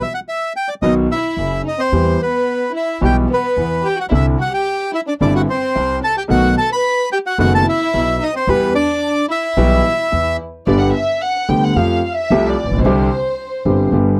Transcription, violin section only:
0.83 0.95 D#4 soft
1.12 1.62 E4 medium
1.66 1.78 D#4 medium
1.79 2.17 C4 soft
2.20 2.71 B3 medium
2.73 2.99 E4 soft
3.02 3.15 G4 medium
3.29 3.80 B3 medium
3.84 3.96 G4 medium
3.97 4.03 F#4 medium
4.10 4.22 E4 medium
4.38 4.51 F#4 medium
4.52 4.90 G4 medium
4.93 4.99 E4 medium
5.07 5.13 D4 medium
5.21 5.33 D4 medium
5.35 5.41 F#4 medium
5.49 5.99 C4 medium
6.04 6.16 A4 medium
6.17 6.23 G4 medium
6.31 6.56 F#4 medium
6.58 6.70 A4 medium
6.72 7.09 B4 medium
7.13 7.19 G4 medium
7.27 7.39 F#4 medium
7.42 7.53 F#4 medium
7.54 7.66 A4 medium
7.67 8.17 E4 medium
8.21 8.34 D#4 medium
8.35 8.47 C4 soft
8.48 8.73 B3 medium
8.75 9.26 D4 medium
9.29 10.36 E4 medium
10.66 10.80 D5 medium
10.81 10.94 F#5 medium
10.94 11.20 E5 medium
11.22 11.49 F#5 medium
11.49 11.63 G5 medium
11.64 11.77 F#5 medium
11.77 12.05 F5 medium
12.06 12.13 F5 medium
12.15 12.50 E5 medium
12.49 12.85 D5 medium
12.85 13.88 C5 medium

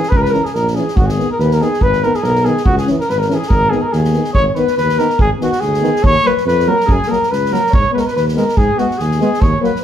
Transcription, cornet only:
0.00 0.11 G#4 loud
0.09 0.18 B4 loud
0.17 0.24 A#4 loud
0.23 0.34 B4 loud
0.33 0.47 A#4 medium
0.46 0.56 G#4 medium
0.55 0.70 A#4 loud
0.70 0.76 A#4 medium
0.75 0.97 G#4 medium
0.96 1.08 F#4 medium
1.06 1.28 G#4 medium
1.31 1.41 A#4 medium
1.39 1.55 B4 medium
1.53 1.63 A#4 medium
1.62 1.83 G#4 medium
1.82 2.05 B4 loud
2.04 2.17 A#4 medium
2.16 2.25 G#4 medium
2.23 2.46 A#4 loud
2.45 2.64 G#4 medium
2.65 2.76 F#4 loud
2.78 2.87 G#4 medium
2.99 3.11 A#4 medium
3.09 3.21 B4 medium
3.19 3.29 A#4 medium
3.29 3.31 A#4 medium
3.34 3.38 G#4 medium
3.39 3.50 G#4 medium
3.49 3.71 A#4 loud
3.70 3.84 G#4 medium
3.82 3.94 A#4 medium
3.92 4.33 G#4 medium
4.33 4.47 C#5 loud
4.47 4.56 C#5 medium
4.55 4.76 B4 medium
4.78 5.00 B4 loud
4.99 5.19 A#4 loud
5.21 5.30 G#4 loud
5.43 5.62 F#4 medium
5.61 6.06 G#4 loud
6.04 6.29 C#5 loud
6.27 6.47 B4 medium
6.47 6.70 B4 loud
6.68 6.94 A#4 medium
6.92 7.13 G#4 loud
7.11 7.33 A#4 medium
7.32 7.54 B4 loud
7.53 7.73 A#4 medium
7.74 7.93 C#5 loud
7.93 8.02 B4 medium
8.00 8.08 A#4 medium
8.06 8.15 B4 medium
8.16 8.26 B4 medium
8.39 8.59 A#4 medium
8.57 8.81 G#4 loud
8.79 9.03 F#4 medium
9.01 9.44 G#4 medium
9.42 9.61 C#5 loud
9.61 9.83 B4 medium
9.61 9.66 C#5 medium

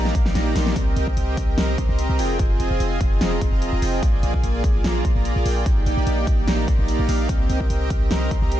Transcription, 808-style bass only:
0.00 0.13 A#1 loud
0.15 0.33 A#1 loud
0.35 0.54 A#1 medium
0.56 0.74 A#1 loud
0.76 0.95 C2 loud
0.96 1.05 C2 loud
1.07 1.15 C2 loud
1.17 1.35 C2 loud
1.37 1.56 C2 loud
1.58 1.76 C2 loud
1.78 1.87 C2 loud
1.89 2.07 C2 loud
2.09 2.20 C2 loud
2.19 2.37 F1 loud
2.39 2.58 F1 loud
2.60 2.69 F1 loud
2.71 2.78 F1 loud
2.80 2.99 F1 loud
3.01 3.19 F1 loud
3.21 3.40 F1 loud
3.41 3.50 F1 loud
3.52 3.71 F1 loud
3.73 3.80 F1 loud
3.82 4.01 F1 loud
4.03 4.21 A#1 loud
4.23 4.32 A#1 loud
4.34 4.42 A#1 medium
4.44 4.62 A#1 loud
4.64 4.82 A#1 loud
4.84 5.03 A#1 loud
5.05 5.13 A#1 loud
5.16 5.34 A#1 loud
5.36 5.44 A#1 loud
5.46 5.64 A#1 loud
5.66 5.84 A#1 loud
5.86 5.95 A#1 loud
5.97 6.05 A#1 loud
6.07 6.25 A#1 loud
6.27 6.46 A#1 loud
6.48 6.66 A#1 loud
6.68 6.77 A#1 loud
6.79 6.97 A#1 loud
6.99 7.07 A#1 loud
7.09 7.27 A#1 loud
7.29 7.48 C2 loud
7.50 7.58 C2 loud
7.60 7.68 C2 loud
7.70 7.88 C2 loud
7.90 8.09 C2 loud
8.11 8.29 C2 loud
8.31 8.40 C2 loud
8.42 8.60 C2 loud

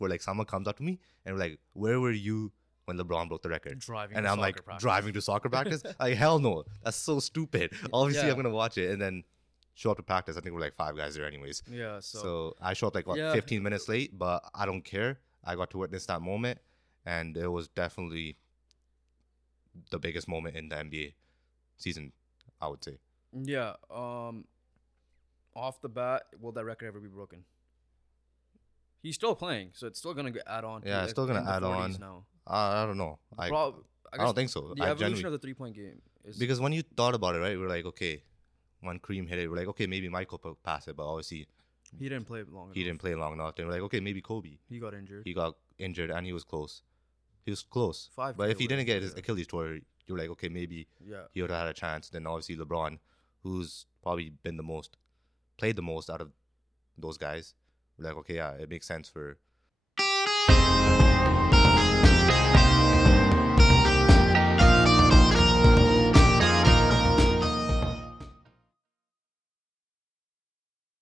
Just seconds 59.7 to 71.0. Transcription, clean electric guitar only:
60.49 62.28 C4 medium
60.49 62.29 D#4 medium
60.49 62.27 G#4 medium
62.28 62.53 C4 medium
62.28 62.54 D#4 medium
62.28 62.53 G#4 medium
62.53 64.36 A#3 medium
62.53 64.36 D#4 medium
62.53 64.34 G4 medium
64.35 64.61 A#3 medium
64.35 64.62 D#4 medium
64.35 64.59 G4 medium
64.60 66.42 F3 medium
64.60 66.42 A#3 medium
64.60 66.40 D#4 medium
66.40 66.65 F3 medium
66.40 66.65 A#3 medium
66.40 66.67 D#4 medium
66.65 68.43 F3 medium
66.65 68.43 A#3 medium
66.65 68.44 D#4 loud
68.45 68.70 F3 medium
68.45 68.69 A#3 medium
68.45 68.69 D#4 medium

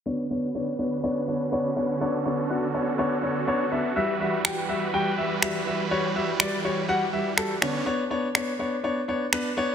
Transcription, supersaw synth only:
0.06 3.92 D3 medium
0.06 3.93 C#4 medium
0.06 7.83 F#4 medium
0.06 1.99 B4 medium
2.01 3.94 A4 medium
3.96 7.59 E3 medium
3.96 7.59 G3 medium
3.96 7.83 B4 medium
7.62 7.86 D3 medium
7.62 7.86 C#4 medium

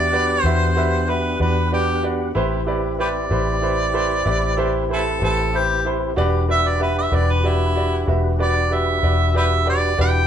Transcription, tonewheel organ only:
0.00 2.32 B3 medium
0.00 2.32 D4 medium
0.00 2.32 G4 medium
0.00 2.32 F#5 medium
2.35 6.13 C4 medium
2.35 6.14 E4 medium
2.35 6.14 G4 medium
2.35 6.13 B4 medium
6.16 9.94 D4 medium
6.16 9.94 F#4 medium
6.16 9.95 G4 medium
6.16 9.94 B4 medium
10.00 10.27 D4 medium
10.00 10.27 E4 medium
10.00 10.27 G4 medium
10.00 10.27 B4 medium

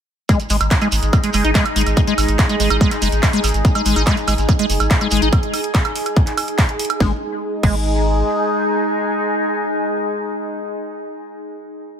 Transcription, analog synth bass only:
0.50 0.57 G#1 loud
0.61 0.68 G#1 medium
0.92 0.99 G#1 medium
1.03 1.10 G#1 medium
1.34 1.41 F#1 loud
1.45 1.52 G#1 medium
1.76 1.83 G#1 loud
1.86 1.94 G#1 medium
2.18 2.25 G#1 loud
2.28 2.36 G#1 medium
2.60 2.67 G#1 medium
2.70 2.78 G#1 medium
3.02 3.09 F#1 loud
3.12 3.20 G#1 medium
3.44 3.51 G#1 loud
3.54 3.61 G#1 medium
3.86 3.93 G#1 medium
3.96 4.03 G#1 medium
4.28 4.35 G#1 medium
4.38 4.45 G#1 medium
4.70 4.77 F#1 medium
4.80 4.87 G#1 medium
5.12 5.19 G#1 loud
5.22 5.29 G#1 medium
7.00 7.12 G#1 loud
7.63 8.22 G#1 loud

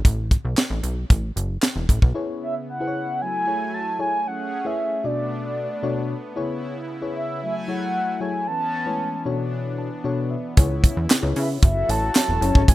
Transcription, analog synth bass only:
0.05 0.37 A1 loud
0.45 0.55 B1 medium
0.70 0.81 A1 loud
0.83 1.05 B1 loud
1.10 1.32 A1 medium
1.36 1.58 F#1 medium
1.76 1.87 E1 medium
1.89 2.00 A1 loud
2.02 2.13 B1 medium
10.57 10.90 C#2 loud
10.97 11.08 E2 medium
11.23 11.34 C#2 loud
11.36 11.58 C#3 loud
11.63 11.84 F#1 medium
11.89 12.11 A1 loud
12.28 12.39 E1 medium
12.41 12.52 F#1 loud
12.55 12.66 G#1 loud
12.68 12.75 A1 loud

